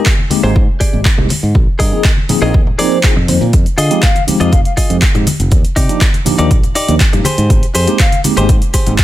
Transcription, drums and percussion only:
0.06 kick, clap
0.19 high conga, maracas
0.30 open hi-hat, high conga, maracas
0.43 maracas
0.56 kick, maracas
0.81 kick, open hi-hat, maracas
0.93 maracas
1.05 kick, clap
1.18 low conga
1.29 open hi-hat, high conga, maracas
1.43 maracas
1.55 kick, maracas
1.79 kick, open hi-hat, maracas
1.92 maracas
2.04 kick, clap
2.17 high conga, maracas
2.29 open hi-hat, high conga, low conga, maracas
2.42 maracas
2.54 kick, maracas
2.67 low conga
2.79 open hi-hat, maracas
2.91 maracas
3.03 kick, clap
3.16 low conga
3.28 open hi-hat, high conga, maracas
3.42 maracas
3.53 kick, closed hi-hat, maracas, shaker
3.66 closed hi-hat, shaker
3.78 open hi-hat, shaker, maracas
3.90 closed hi-hat, maracas, shaker
4.03 kick, clap, closed hi-hat, shaker
4.15 closed hi-hat, high conga, maracas, shaker
4.28 open hi-hat, high conga, shaker, maracas
4.40 closed hi-hat, maracas, shaker
4.52 kick, closed hi-hat, maracas, shaker
4.65 closed hi-hat, shaker
4.77 kick, open hi-hat, maracas, shaker
4.90 closed hi-hat, maracas, shaker
5.02 kick, clap, closed hi-hat, shaker
5.14 closed hi-hat, low conga, shaker
5.27 open hi-hat, high conga, maracas, shaker
5.40 closed hi-hat, maracas, shaker
5.51 kick, closed hi-hat, maracas, shaker
5.65 closed hi-hat, shaker
5.76 kick, open hi-hat, shaker, maracas
5.89 closed hi-hat, maracas, shaker
6.01 kick, clap, closed hi-hat, shaker
6.14 closed hi-hat, high conga, maracas, shaker
6.26 open hi-hat, high conga, low conga, shaker, maracas
6.38 closed hi-hat, maracas, shaker
6.51 kick, closed hi-hat, maracas, shaker
6.63 closed hi-hat, low conga, shaker
6.75 open hi-hat, maracas, shaker
6.88 closed hi-hat, maracas, shaker
7.00 kick, clap, closed hi-hat, shaker
7.13 closed hi-hat, low conga, shaker
7.24 open hi-hat, high conga, maracas, shaker
7.38 closed hi-hat, maracas, shaker
7.50 kick, closed hi-hat, maracas, shaker
7.63 closed hi-hat, shaker
7.75 open hi-hat, maracas, shaker
7.87 closed hi-hat, maracas, shaker
7.99 kick, clap, closed hi-hat, shaker
8.12 closed hi-hat, high conga, maracas, shaker
8.24 open hi-hat, high conga, maracas, shaker
8.37 closed hi-hat, maracas, shaker
8.49 kick, closed hi-hat, shaker, maracas
8.62 closed hi-hat, shaker
8.74 kick, open hi-hat, shaker, maracas
8.86 closed hi-hat, maracas, shaker
8.98 kick, clap, closed hi-hat, maracas, shaker

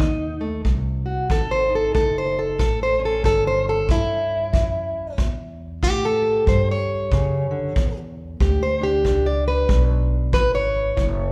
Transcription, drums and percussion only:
0.00 kick
0.65 kick
1.30 kick
1.95 kick
2.59 kick
3.24 kick
3.89 kick
4.54 kick
5.18 kick
5.83 kick
6.47 kick
7.12 kick
7.76 kick
8.40 kick
9.05 kick
9.69 kick
10.33 kick
10.97 kick

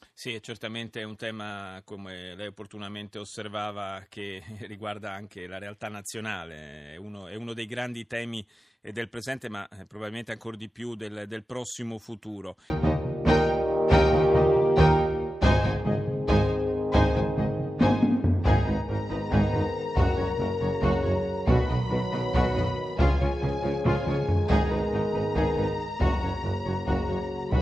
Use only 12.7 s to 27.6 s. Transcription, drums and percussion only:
12.83 taiko mid
13.05 taiko mid
13.26 taiko
13.91 taiko
14.13 taiko mid
14.35 taiko mid
14.56 taiko mid
14.78 taiko
15.43 taiko
15.64 taiko mid
15.86 taiko mid
16.08 taiko mid
16.29 taiko
16.94 taiko
17.16 taiko mid
17.37 taiko mid
17.59 taiko mid
17.81 taiko high
18.03 taiko high
18.24 taiko low
18.45 taiko
19.32 taiko
19.54 taiko low
19.97 taiko
20.83 taiko
21.04 taiko low
21.47 taiko
22.34 taiko
22.56 taiko low
22.99 taiko
23.85 taiko low-mid
24.07 taiko mid
24.29 taiko low
24.50 taiko
25.36 taiko
26.01 taiko
26.88 taiko
27.52 taiko

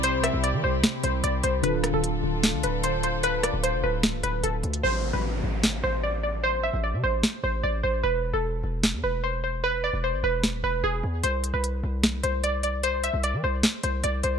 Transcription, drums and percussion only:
0.03 closed hi-hat
0.23 cross-stick, closed hi-hat
0.44 closed hi-hat
0.84 snare, closed hi-hat
1.04 closed hi-hat
1.24 closed hi-hat
1.44 closed hi-hat
1.64 closed hi-hat
1.84 cross-stick, closed hi-hat
2.04 closed hi-hat
2.44 snare, closed hi-hat
2.63 closed hi-hat
2.84 closed hi-hat
3.03 closed hi-hat
3.23 closed hi-hat
3.43 cross-stick, closed hi-hat
3.64 closed hi-hat
4.03 snare, closed hi-hat
4.23 closed hi-hat
4.44 closed hi-hat
4.63 closed hi-hat, open hi-hat
4.74 closed hi-hat
5.63 snare
7.23 snare
8.83 snare
10.44 snare
11.24 closed hi-hat
11.44 closed hi-hat
11.64 closed hi-hat
12.04 snare, closed hi-hat
12.24 closed hi-hat
12.44 closed hi-hat
12.63 closed hi-hat
12.83 closed hi-hat
13.04 closed hi-hat
13.24 closed hi-hat
13.63 snare, closed hi-hat
13.83 closed hi-hat
14.04 closed hi-hat
14.23 closed hi-hat

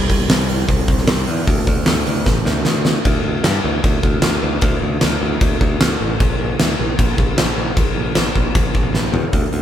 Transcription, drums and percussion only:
0.10 kick, open hi-hat
0.30 snare, open hi-hat
0.49 open hi-hat
0.69 kick, open hi-hat
0.88 kick, open hi-hat
0.98 snare
1.07 snare, open hi-hat
1.27 open hi-hat
1.47 kick, open hi-hat
1.67 kick, open hi-hat
1.86 snare, open hi-hat
2.07 open hi-hat
2.26 kick, snare
2.46 snare
2.65 snare
2.85 snare
3.05 kick, crash
3.44 snare, crash
3.84 kick, crash
4.03 kick
4.22 snare, crash
4.61 kick, crash
5.01 snare, crash
5.41 kick, crash
5.61 kick
5.81 snare, crash
6.20 kick, crash
6.59 snare, crash
6.99 kick, crash
7.18 kick
7.38 snare, crash
7.77 kick, crash
8.15 snare, crash
8.36 kick
8.55 kick, crash
8.75 kick
8.95 snare
9.14 floor tom
9.33 kick, open hi-hat
9.53 open hi-hat

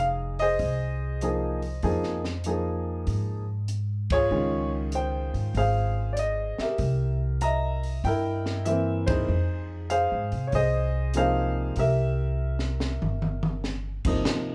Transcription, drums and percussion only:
0.39 open hi-hat
0.59 kick, open hi-hat
1.21 closed hi-hat
1.62 open hi-hat
1.83 kick, open hi-hat
2.03 snare
2.24 snare
2.44 closed hi-hat
3.07 kick, open hi-hat
3.68 closed hi-hat
4.10 kick, ride
4.92 closed hi-hat
5.34 open hi-hat
5.55 kick, open hi-hat
6.17 closed hi-hat
6.58 snare
6.78 kick, open hi-hat
7.41 closed hi-hat
7.83 open hi-hat
8.04 kick, open hi-hat
8.46 snare
8.66 closed hi-hat
9.07 kick, ride
9.90 closed hi-hat
10.32 open hi-hat
10.52 kick, open hi-hat
11.14 closed hi-hat
11.76 kick, open hi-hat
12.59 snare
12.80 snare
13.02 mid tom
13.22 mid tom
13.43 mid tom
13.64 snare
14.05 kick, crash
14.25 snare

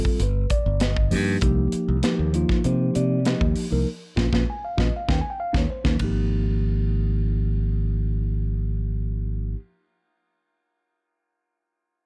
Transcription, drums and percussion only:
0.05 kick
0.20 closed hi-hat
0.50 kick, closed hi-hat
0.80 snare, closed hi-hat
0.96 kick
1.11 open hi-hat
1.41 kick, closed hi-hat
1.72 closed hi-hat
2.03 snare, closed hi-hat
2.34 closed hi-hat
2.49 kick, snare
2.64 closed hi-hat
2.95 closed hi-hat
3.25 snare, closed hi-hat
3.41 kick
3.56 open hi-hat
4.17 kick, snare
4.33 kick, snare
4.78 kick, snare
5.09 kick, snare
5.54 kick, snare
5.85 kick, snare
5.99 kick, ride

